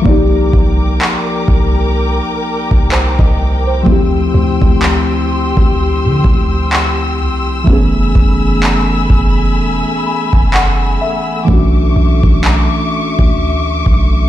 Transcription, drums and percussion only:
0.06 kick
0.53 kick
1.02 clap
1.48 kick
2.71 kick
2.92 clap
3.19 kick
3.86 kick
4.62 kick
4.82 clap
5.57 kick
6.24 kick
6.73 clap
7.67 kick
8.15 kick
8.63 clap
9.10 kick
10.33 kick
10.54 clap
11.48 kick
12.23 kick
12.44 clap
13.19 kick
13.86 kick

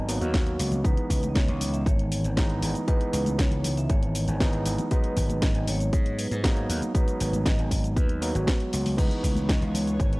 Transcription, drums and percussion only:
0.09 open hi-hat, shaker
0.21 closed hi-hat, shaker
0.34 kick, snare, closed hi-hat, shaker
0.47 closed hi-hat
0.59 open hi-hat, shaker
0.72 closed hi-hat, high conga, low conga, shaker
0.85 kick, closed hi-hat, shaker
0.97 closed hi-hat
1.10 kick, open hi-hat, shaker
1.23 closed hi-hat, high conga, shaker
1.35 kick, snare, closed hi-hat, shaker
1.48 closed hi-hat
1.61 open hi-hat, low conga, shaker
1.74 closed hi-hat, shaker
1.86 kick, closed hi-hat, shaker
1.99 closed hi-hat
2.12 open hi-hat, shaker
2.24 closed hi-hat, shaker
2.37 kick, snare, closed hi-hat, shaker
2.50 closed hi-hat
2.62 open hi-hat, shaker
2.75 closed hi-hat, high conga, shaker
2.88 kick, closed hi-hat, shaker
3.01 closed hi-hat
3.13 open hi-hat, shaker
3.26 closed hi-hat, high conga, shaker
3.39 kick, snare, closed hi-hat, shaker
3.52 closed hi-hat
3.64 open hi-hat, low conga, shaker
3.77 closed hi-hat, shaker
3.90 kick, closed hi-hat, shaker
4.03 closed hi-hat
4.15 open hi-hat, shaker
4.28 closed hi-hat, shaker
4.40 kick, snare, closed hi-hat, shaker
4.53 closed hi-hat
4.66 open hi-hat, shaker
4.78 closed hi-hat, high conga, low conga, shaker
4.91 kick, closed hi-hat, shaker
5.04 closed hi-hat
5.17 kick, open hi-hat, shaker
5.29 closed hi-hat, high conga, shaker
5.42 kick, snare, closed hi-hat, shaker
5.55 closed hi-hat
5.67 open hi-hat, low conga, shaker
5.80 closed hi-hat, shaker
5.93 kick, closed hi-hat, shaker
6.06 closed hi-hat
6.19 open hi-hat, shaker
6.31 closed hi-hat, shaker
6.44 kick, snare, closed hi-hat, shaker
6.57 closed hi-hat
6.70 open hi-hat, shaker
6.82 closed hi-hat, high conga, shaker
6.95 kick, closed hi-hat, shaker
7.08 closed hi-hat, shaker
7.20 open hi-hat, shaker
7.33 closed hi-hat, high conga, shaker
7.46 kick, snare, closed hi-hat, shaker
7.59 closed hi-hat
7.71 kick, open hi-hat, low conga, shaker
7.84 closed hi-hat, shaker
7.96 kick, closed hi-hat, shaker
8.09 closed hi-hat
8.22 open hi-hat, shaker
8.35 closed hi-hat, shaker
8.47 kick, snare, closed hi-hat, shaker
8.60 closed hi-hat
8.73 open hi-hat, shaker
8.85 open hi-hat, high conga, low conga, shaker
8.98 kick, closed hi-hat, crash, shaker
9.11 closed hi-hat
9.23 kick, open hi-hat, shaker
9.36 closed hi-hat, high conga, shaker
9.49 kick, snare, closed hi-hat, shaker
9.62 closed hi-hat
9.74 open hi-hat, low conga, shaker
9.87 closed hi-hat, shaker
10.00 kick, closed hi-hat, shaker
10.13 closed hi-hat

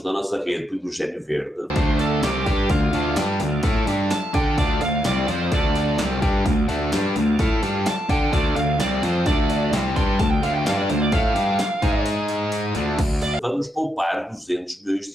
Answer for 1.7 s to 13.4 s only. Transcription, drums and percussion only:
1.76 kick, open hi-hat
1.99 open hi-hat
2.23 snare, open hi-hat
2.46 kick, open hi-hat
2.70 kick, open hi-hat
2.93 open hi-hat
3.16 snare, open hi-hat
3.40 open hi-hat
3.63 kick, open hi-hat
3.87 open hi-hat
4.11 snare, open hi-hat
4.34 kick, open hi-hat
4.58 kick, open hi-hat
4.81 open hi-hat
5.04 snare, open hi-hat
5.28 open hi-hat
5.52 kick, open hi-hat
5.75 open hi-hat
5.98 snare, open hi-hat
6.22 kick, open hi-hat
6.46 kick, open hi-hat
6.69 open hi-hat
6.92 snare, open hi-hat
7.16 open hi-hat
7.39 kick, open hi-hat
7.63 open hi-hat
7.86 snare, open hi-hat
8.09 kick, open hi-hat
8.33 kick, open hi-hat
8.56 open hi-hat
8.80 snare, open hi-hat
9.03 open hi-hat
9.26 kick, open hi-hat
9.50 open hi-hat
9.73 snare, open hi-hat
9.96 kick, open hi-hat
10.19 kick, open hi-hat
10.43 open hi-hat
10.66 snare, open hi-hat
10.90 open hi-hat
11.12 kick, open hi-hat
11.36 open hi-hat
11.59 snare, open hi-hat
11.82 kick, open hi-hat
12.06 open hi-hat
12.28 open hi-hat
12.52 open hi-hat
12.75 open hi-hat
12.99 kick, open hi-hat, crash
13.22 open hi-hat

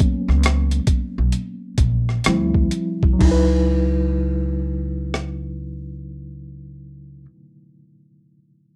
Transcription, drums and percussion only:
0.00 kick
0.30 cross-stick
0.43 cross-stick, closed hi-hat
0.71 closed hi-hat
0.87 kick, closed hi-hat
1.32 closed hi-hat
1.78 kick, closed hi-hat
2.09 cross-stick
2.24 cross-stick, closed hi-hat
2.54 kick
2.71 closed hi-hat
3.03 kick
3.21 kick, crash
5.14 cross-stick

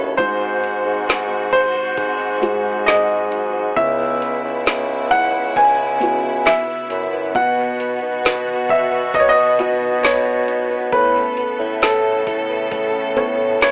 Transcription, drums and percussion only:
0.19 kick, closed hi-hat
0.64 closed hi-hat
1.09 snare, closed hi-hat
1.53 kick, closed hi-hat
1.97 kick, closed hi-hat
2.43 closed hi-hat
2.87 snare, closed hi-hat
3.32 closed hi-hat
3.77 kick, closed hi-hat
4.22 closed hi-hat
4.66 snare, closed hi-hat
5.11 kick, closed hi-hat
5.56 kick, closed hi-hat
6.01 closed hi-hat
6.46 snare, closed hi-hat
6.90 closed hi-hat
7.35 kick, closed hi-hat
7.80 closed hi-hat
8.25 snare, closed hi-hat, tambourine
8.69 kick, closed hi-hat
9.14 kick, closed hi-hat
9.59 closed hi-hat
10.04 snare, closed hi-hat, tambourine
10.48 closed hi-hat
10.92 kick, closed hi-hat
11.37 closed hi-hat
11.82 snare, closed hi-hat, tambourine
12.27 kick, closed hi-hat
12.71 kick, closed hi-hat
13.17 closed hi-hat
13.61 snare, closed hi-hat, tambourine

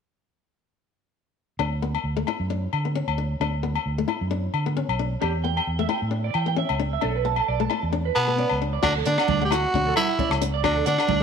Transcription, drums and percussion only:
1.59 low agogo
1.95 low agogo
2.27 low agogo
2.73 low agogo
3.08 low agogo
3.41 low agogo
3.75 low agogo
4.09 low agogo
4.54 low agogo
4.89 low agogo
5.22 low agogo
5.57 low agogo
5.89 low agogo
6.34 low agogo
6.69 low agogo
7.01 low agogo
7.36 low agogo
7.70 low agogo
8.15 low agogo
8.49 low agogo
8.83 kick, cross-stick, crash, muted conga, low agogo
9.06 closed hi-hat
9.18 cross-stick, low agogo
9.28 kick, high conga
9.51 cross-stick, closed hi-hat, low agogo
9.74 kick, muted conga
9.96 cross-stick, closed hi-hat, high conga, low agogo
10.19 kick, high conga
10.31 cross-stick, low agogo
10.42 closed hi-hat, muted conga
10.64 kick, cross-stick, muted conga, low agogo
10.86 closed hi-hat
10.98 cross-stick, low agogo
11.08 kick, high conga

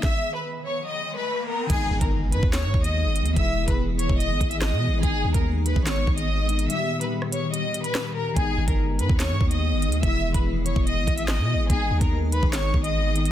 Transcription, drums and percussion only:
0.03 kick, snare
1.70 kick, closed hi-hat, crash
2.01 kick, closed hi-hat
2.32 closed hi-hat
2.43 kick
2.53 snare, clap, closed hi-hat
2.74 kick
2.84 closed hi-hat
3.16 closed hi-hat
3.26 closed hi-hat
3.37 kick, closed hi-hat
3.68 kick, closed hi-hat
3.99 closed hi-hat
4.09 kick
4.20 closed hi-hat
4.41 kick, closed hi-hat
4.51 closed hi-hat
4.62 cross-stick, snare, clap
5.03 kick, closed hi-hat
5.34 kick, closed hi-hat
5.66 closed hi-hat
5.76 kick
5.87 snare, clap, closed hi-hat
6.07 kick
6.18 closed hi-hat
6.49 closed hi-hat
6.59 closed hi-hat
6.70 closed hi-hat
7.01 closed hi-hat
7.22 cross-stick
7.32 closed hi-hat
7.54 closed hi-hat
7.74 closed hi-hat
7.84 closed hi-hat
7.95 cross-stick, snare, clap
8.36 kick, closed hi-hat
8.68 kick, closed hi-hat
8.99 closed hi-hat
9.09 kick
9.20 snare, clap, closed hi-hat
9.41 kick
9.51 closed hi-hat
9.82 closed hi-hat
9.92 closed hi-hat
10.03 kick, closed hi-hat
10.34 kick, closed hi-hat
10.66 closed hi-hat
10.76 kick
10.87 closed hi-hat
11.07 kick, closed hi-hat
11.18 closed hi-hat
11.28 cross-stick, snare, clap
11.70 kick, closed hi-hat
12.01 kick, closed hi-hat
12.32 closed hi-hat
12.43 kick
12.53 snare, clap, closed hi-hat
12.74 kick
12.84 closed hi-hat
13.16 closed hi-hat
13.26 closed hi-hat

